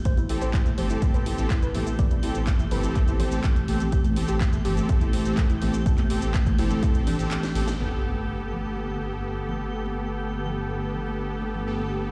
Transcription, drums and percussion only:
0.05 kick loud
0.05 closed hi-hat medium
0.05 maracas medium
0.17 closed hi-hat soft
0.17 high conga medium
0.17 maracas soft
0.29 open hi-hat loud
0.42 closed hi-hat soft
0.42 maracas medium
0.54 kick loud
0.54 clap loud
0.54 closed hi-hat medium
0.54 maracas medium
0.66 closed hi-hat soft
0.66 high conga medium
0.66 maracas soft
0.78 open hi-hat loud
0.78 low conga medium
0.90 closed hi-hat soft
0.90 maracas medium
1.02 kick loud
1.02 closed hi-hat medium
1.02 high conga medium
1.02 maracas medium
1.14 closed hi-hat soft
1.14 maracas soft
1.26 open hi-hat loud
1.38 closed hi-hat soft
1.38 high conga medium
1.38 maracas medium
1.50 kick loud
1.50 clap loud
1.50 closed hi-hat medium
1.50 maracas medium
1.62 closed hi-hat soft
1.62 maracas soft
1.75 open hi-hat loud
1.75 high conga medium
1.75 low conga medium
1.87 closed hi-hat soft
1.87 maracas medium
1.99 kick loud
1.99 closed hi-hat medium
1.99 maracas medium
2.11 closed hi-hat soft
2.11 high conga medium
2.11 maracas soft
2.23 open hi-hat loud
2.35 closed hi-hat soft
2.35 maracas medium
2.47 kick loud
2.47 clap loud
2.47 closed hi-hat medium
2.47 maracas medium
2.59 closed hi-hat soft
2.59 high conga medium
2.59 maracas soft
2.71 open hi-hat loud
2.71 low conga medium
2.83 closed hi-hat soft
2.83 maracas medium
2.96 kick loud
2.96 clap soft
2.96 closed hi-hat medium
2.96 high conga medium
2.96 maracas medium
3.08 closed hi-hat soft
3.08 maracas soft
3.20 open hi-hat loud
3.20 low conga medium
3.32 closed hi-hat soft
3.32 high conga medium
3.32 maracas medium
3.44 kick loud
3.44 clap loud
3.44 closed hi-hat medium
3.44 maracas medium
3.56 closed hi-hat soft
3.56 maracas soft
3.68 open hi-hat loud
3.68 high conga medium
3.80 closed hi-hat soft
3.80 low conga medium
3.80 maracas medium
3.92 kick loud
3.92 closed hi-hat medium
3.92 maracas medium
4.04 closed hi-hat soft
4.04 high conga medium
4.04 maracas soft
4.16 open hi-hat loud
4.28 closed hi-hat soft
4.28 maracas medium
4.41 kick loud
4.41 clap loud
4.41 closed hi-hat medium
4.41 maracas medium
4.53 closed hi-hat soft
4.53 high conga medium
4.53 maracas soft
4.65 open hi-hat loud
4.65 low conga medium
4.77 closed hi-hat soft
4.77 maracas medium
4.89 kick loud
4.89 closed hi-hat medium
4.89 high conga medium
4.89 maracas medium
5.01 closed hi-hat soft
5.01 maracas soft
5.13 open hi-hat loud
5.25 closed hi-hat soft
5.25 high conga medium
5.25 maracas medium
5.37 kick loud
5.37 clap loud
5.37 closed hi-hat medium
5.37 maracas medium
5.50 closed hi-hat soft
5.50 maracas soft
5.62 open hi-hat loud
5.62 high conga medium
5.62 low conga medium
5.74 closed hi-hat soft
5.74 maracas medium
5.86 kick loud
5.86 closed hi-hat medium
5.86 maracas medium
5.97 clap soft
5.97 closed hi-hat soft
5.97 high conga loud
5.97 maracas soft
6.10 open hi-hat loud
6.22 closed hi-hat soft
6.22 maracas medium
6.34 kick loud
6.34 clap loud
6.34 closed hi-hat medium
6.34 maracas medium
6.46 kick medium
6.46 closed hi-hat soft
6.46 high conga medium
6.46 maracas soft
6.59 open hi-hat loud
6.59 low conga medium
6.70 closed hi-hat soft
6.70 maracas medium
6.83 kick loud
6.83 clap soft
6.83 closed hi-hat medium
6.83 high conga medium
6.83 maracas medium
6.94 closed hi-hat soft
6.94 maracas soft
7.07 open hi-hat loud
7.07 low conga medium
7.19 closed hi-hat soft
7.19 high conga medium
7.19 maracas medium
7.31 clap loud
7.31 closed hi-hat medium
7.31 maracas medium
7.43 snare medium
7.43 closed hi-hat soft
7.43 maracas soft
7.55 open hi-hat loud
7.55 high conga medium
7.68 snare loud
7.68 closed hi-hat soft
7.68 low conga medium
7.68 maracas medium
7.91 high conga loud
8.40 high conga medium
8.53 low conga medium
8.77 high conga medium
9.13 high conga medium
9.49 high conga medium
9.49 low conga medium
9.86 high conga loud
10.34 high conga medium
10.46 low conga medium
10.70 high conga medium
10.95 low conga medium
11.07 high conga medium
11.42 high conga medium
11.55 low conga medium
11.79 high conga medium

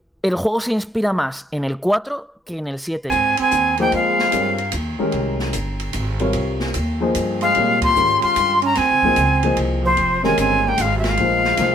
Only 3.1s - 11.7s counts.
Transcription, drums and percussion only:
3.11 hi-hat pedal soft
3.37 ride medium
3.51 hi-hat pedal medium
3.77 ride soft
3.92 ride soft
4.19 snare soft
4.32 hi-hat pedal medium
4.32 ride medium
4.58 ride soft
4.72 hi-hat pedal medium
4.72 ride medium
5.12 ride soft
5.39 snare soft
5.53 hi-hat pedal medium
5.53 ride medium
5.80 ride soft
5.93 hi-hat pedal medium
5.93 ride medium
6.19 ride soft
6.33 ride medium
6.60 snare soft
6.74 hi-hat pedal soft
6.74 ride medium
7.15 hi-hat pedal medium
7.15 ride medium
7.41 ride soft
7.55 ride soft
7.82 kick medium
7.82 ride medium
7.96 hi-hat pedal medium
8.22 ride soft
8.36 hi-hat pedal medium
8.36 ride medium
8.62 ride soft
8.75 snare soft
8.75 ride medium
9.03 kick soft
9.16 hi-hat pedal soft
9.16 ride medium
9.43 ride soft
9.57 ride medium
9.97 ride medium
10.24 snare soft
10.38 hi-hat pedal soft
10.38 ride medium
10.78 hi-hat pedal medium
10.78 ride medium
11.04 snare medium
11.04 ride soft
11.17 ride soft
11.44 snare soft
11.57 snare soft
11.57 hi-hat pedal soft
11.57 ride medium

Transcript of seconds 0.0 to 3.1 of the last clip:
el juego se inspira más en el 4 que en el 7.